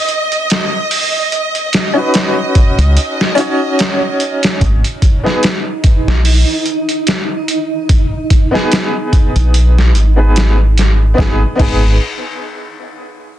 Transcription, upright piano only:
1.94 3.32 C#4 medium
1.94 3.32 D#4 medium
1.94 3.33 F#4 medium
1.98 3.34 B4 loud
3.35 4.57 C#4 loud
3.35 4.58 D#4 loud
3.35 4.59 F#4 medium
3.40 4.59 C#5 loud
5.23 5.45 B3 medium
5.23 5.46 D#4 medium
5.23 5.46 G#4 medium
5.23 5.47 B4 medium
8.51 9.89 B3 medium
8.51 9.90 D#4 medium
8.51 9.91 G#4 medium
8.56 9.91 B4 medium
10.16 10.54 B3 medium
10.16 10.55 D#4 medium
10.16 10.55 G#4 medium
10.16 10.55 B4 medium
11.14 11.41 B3 medium
11.14 11.42 D#4 medium
11.19 11.43 G#4 medium
11.19 11.45 B4 medium
11.55 11.88 B3 medium
11.55 11.90 D#4 medium
11.61 11.91 G#4 medium
11.61 11.92 B4 medium

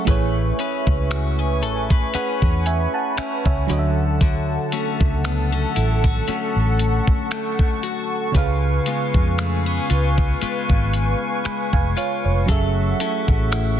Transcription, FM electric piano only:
0.05 3.64 A3 medium
0.05 3.65 E4 medium
0.05 3.65 G#4 medium
0.05 3.66 B4 medium
0.10 2.12 C#5 medium
2.14 2.63 F#5 medium
2.66 2.93 E5 medium
2.66 2.93 G#5 medium
2.94 3.17 F#5 medium
2.94 3.16 A5 medium
3.18 3.45 E5 medium
3.18 3.44 G#5 medium
3.46 3.70 C#5 medium
3.46 3.78 E5 medium
3.67 7.78 F#3 medium
3.67 7.79 D4 medium
3.67 7.79 F#4 medium
3.71 7.80 C#5 medium
3.71 3.78 D#5 medium
3.79 7.84 E5 medium
8.32 12.43 C#3 medium
8.32 12.44 C#4 medium
8.32 12.45 G#4 medium
8.36 12.45 B4 medium
8.36 11.42 F5 medium
11.46 11.72 G#5 medium
11.46 11.72 B5 medium
11.73 11.96 F5 medium
11.73 11.96 G#5 medium
11.97 12.24 C#5 medium
11.97 12.23 F5 medium
12.25 12.74 C#5 medium
12.46 13.79 F#3 medium
12.46 13.79 C#4 medium
12.46 13.79 G#4 medium
12.50 13.79 A4 medium
12.50 13.79 E5 medium

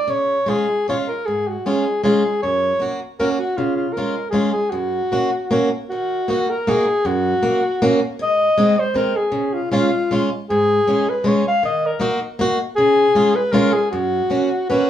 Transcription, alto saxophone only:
0.00 0.11 D5 medium
0.10 0.51 C#5 medium
0.49 0.87 G#4 medium
0.89 0.98 C#5 medium
1.08 1.27 A#4 medium
1.26 1.49 G#4 medium
1.48 1.68 F#4 medium
1.66 2.03 G#4 medium
2.03 2.40 G#4 medium
2.42 2.90 C#5 medium
3.20 3.29 A#4 medium
3.39 3.58 F#4 medium
3.57 3.76 F4 medium
3.76 3.94 F4 medium
3.93 4.30 A#4 medium
4.30 4.50 G#4 medium
4.52 4.72 G#4 medium
4.70 5.69 F#4 medium
5.89 6.51 F#4 medium
6.50 6.70 A#4 medium
6.69 7.08 G#4 medium
7.06 8.01 F#4 medium
8.22 8.81 D#5 loud
8.79 8.98 C5 medium
8.97 9.18 A#4 medium
9.16 9.55 G#4 medium
9.53 9.70 F4 medium
9.71 10.26 F4 medium
10.50 11.11 G#4 medium
11.09 11.29 B4 medium
11.28 11.47 C#5 medium
11.48 11.63 F5 medium
11.65 11.88 D#5 medium
11.86 12.23 A#4 medium
12.76 13.37 G#4 loud
13.35 13.53 B4 medium
13.52 13.74 A#4 medium
13.72 13.90 G#4 medium
13.91 14.65 F#4 medium
14.69 14.90 B4 medium

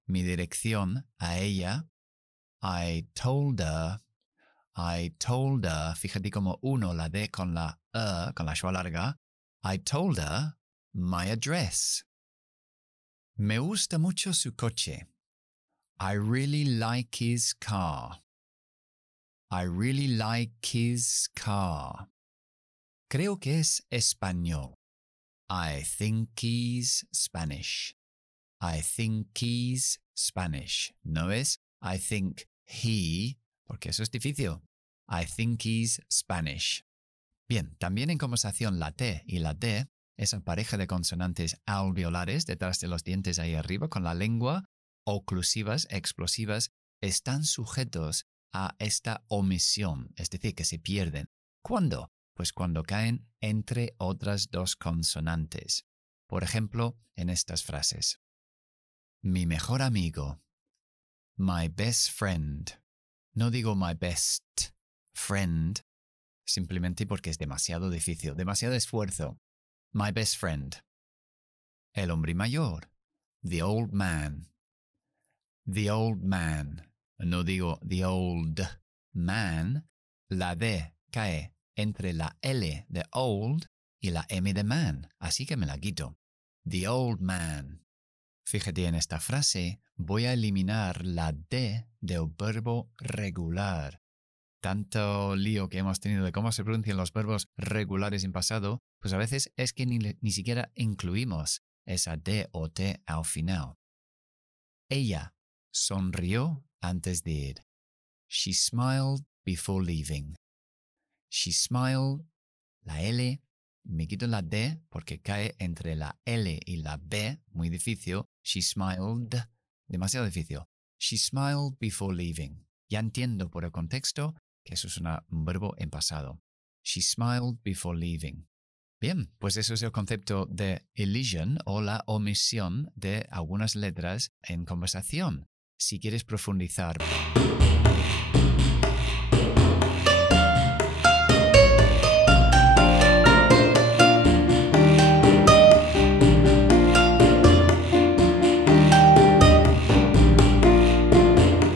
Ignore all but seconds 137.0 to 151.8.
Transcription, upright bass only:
137.00 137.54 D#2 loud
137.60 138.30 D#2 loud
138.34 139.51 A#1 medium
139.56 140.27 F2 loud
140.30 141.47 D#2 loud
141.54 142.00 A#1 medium
142.03 142.26 A1 medium
142.27 143.44 A#1 medium
143.50 144.20 A#2 medium
144.24 145.41 D#2 loud
145.47 145.93 D#2 medium
145.97 146.20 C2 medium
146.21 147.38 A#1 loud
147.44 148.14 F2 loud
148.18 149.34 D#2 medium
149.40 149.86 D#2 loud
149.90 150.13 C2 medium
150.14 151.31 A#1 medium
151.37 151.76 F2 medium

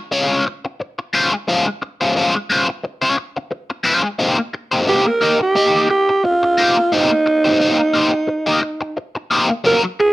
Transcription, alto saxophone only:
4.89 5.09 G4 loud
5.08 5.41 A#4 loud
5.42 5.87 G4 loud
5.90 6.26 G4 medium
6.24 6.95 F4 loud
6.93 8.97 D#4 loud
9.67 9.81 A#4 loud
10.00 10.13 G#4 loud

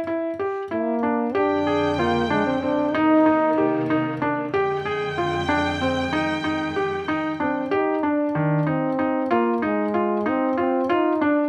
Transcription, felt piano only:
0.07 0.30 E4 medium
0.39 0.62 G4 medium
0.71 0.94 E4 medium
1.03 1.26 D4 medium
1.35 1.57 G4 medium
1.67 1.89 G#4 medium
1.99 2.22 F4 medium
2.30 2.53 D4 medium
2.63 2.85 C4 medium
2.94 3.17 D#4 medium
3.26 3.49 D#4 medium
3.58 3.80 G4 medium
3.90 4.13 D#4 medium
4.22 4.44 D4 medium
4.54 4.76 G4 medium
4.85 5.08 G#4 medium
5.18 5.40 F4 medium
5.49 5.71 D4 medium
5.81 6.04 C4 medium
6.13 6.35 D#4 medium
6.44 6.67 D#4 medium
6.76 6.99 G4 medium
7.08 7.31 D#4 medium
7.40 7.62 D4 medium
7.71 7.94 G4 medium
8.03 8.26 D4 medium
8.35 8.58 D#3 medium
8.67 8.89 D#4 medium
8.99 9.21 D#4 medium
9.31 9.53 F4 medium
9.62 9.85 D#4 medium
9.94 10.17 F4 medium
10.26 10.48 D#4 medium
10.57 10.80 F4 medium
10.89 11.12 F4 medium
11.21 11.44 D4 medium

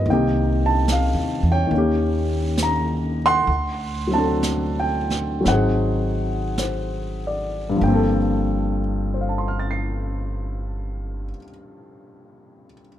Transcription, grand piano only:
0.00 0.24 B4 soft
0.08 1.74 C3 soft
0.08 1.66 D#3 soft
0.08 1.69 A#3 soft
0.08 1.69 D#5 soft
0.08 0.66 G5 medium
0.13 1.74 G4 soft
0.66 0.88 A5 medium
0.92 1.43 F5 medium
1.52 3.18 C#5 medium
1.52 2.64 G5 medium
1.67 3.45 D#3 soft
1.67 3.47 A#3 soft
1.74 3.49 C#4 soft
1.74 3.51 G4 medium
2.63 3.23 A#5 medium
3.26 5.12 F#5 medium
3.26 4.09 C6 loud
4.07 5.39 F#3 soft
4.07 5.43 C4 soft
4.14 5.46 D4 soft
4.14 4.73 A5 medium
4.19 5.48 A4 medium
4.80 5.43 G5 medium
5.41 7.79 F#3 medium
5.41 7.81 C4 soft
5.47 7.82 D#4 soft
5.47 6.58 C5 soft
5.47 6.54 F#5 medium
5.51 7.84 G#4 medium
6.59 7.58 C5 soft
7.27 8.16 D5 soft
7.69 11.24 G2 medium
7.76 11.30 F3 medium
7.82 11.36 A#3 medium
7.82 11.34 G5 medium
7.88 11.42 C4 medium
7.94 11.48 A4 medium
9.14 12.64 C5 soft
9.21 12.71 F5 soft
9.29 12.79 A5 soft
9.38 12.88 C6 soft
9.48 12.98 F6 soft
9.59 12.98 A6 soft
9.71 12.98 C7 soft

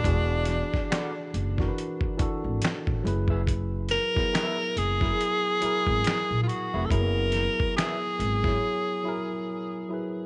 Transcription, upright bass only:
0.05 0.60 E1 loud
1.34 1.68 F#1 medium
2.20 muted upright bass stroke soft
2.44 2.58 G#1 medium
2.62 muted upright bass stroke medium
2.88 3.02 A1 medium
3.05 3.95 F#1 loud
4.76 5.11 F#1 medium
5.62 muted upright bass stroke soft
5.87 6.01 G#1 loud
6.06 muted upright bass stroke soft
6.31 6.45 A#1 medium
6.74 6.88 F1 medium
6.91 7.46 F#1 loud
8.19 8.54 G#1 loud

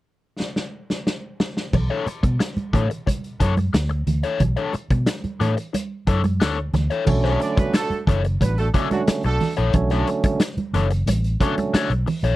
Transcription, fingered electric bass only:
1.73 1.88 B1 medium
2.06 muted fingered electric bass stroke soft
2.23 2.37 B2 medium
2.57 muted fingered electric bass stroke soft
2.73 2.88 A2 medium
3.40 3.69 F#2 medium
3.74 4.02 D2 medium
4.07 4.21 D2 medium
4.40 4.55 B1 medium
4.74 muted fingered electric bass stroke soft
4.90 5.05 B2 medium
5.24 muted fingered electric bass stroke soft
5.41 5.55 A2 medium
6.07 6.41 F#2 medium
6.41 6.69 D2 medium
6.74 6.88 D2 medium
7.07 7.36 B1 loud
7.58 muted fingered electric bass stroke soft
7.90 muted fingered electric bass stroke soft
8.07 8.36 F#1 loud
8.40 8.69 A1 medium
9.08 muted fingered electric bass stroke soft
9.24 9.38 B1 medium
9.58 9.72 A#1 medium
9.74 10.02 B1 medium
10.23 muted fingered electric bass stroke soft
10.57 muted fingered electric bass stroke soft
10.73 11.02 F#1 loud
11.06 11.35 A1 medium
11.73 muted fingered electric bass stroke soft
11.90 12.04 B1 medium
12.23 12.36 A#1 medium

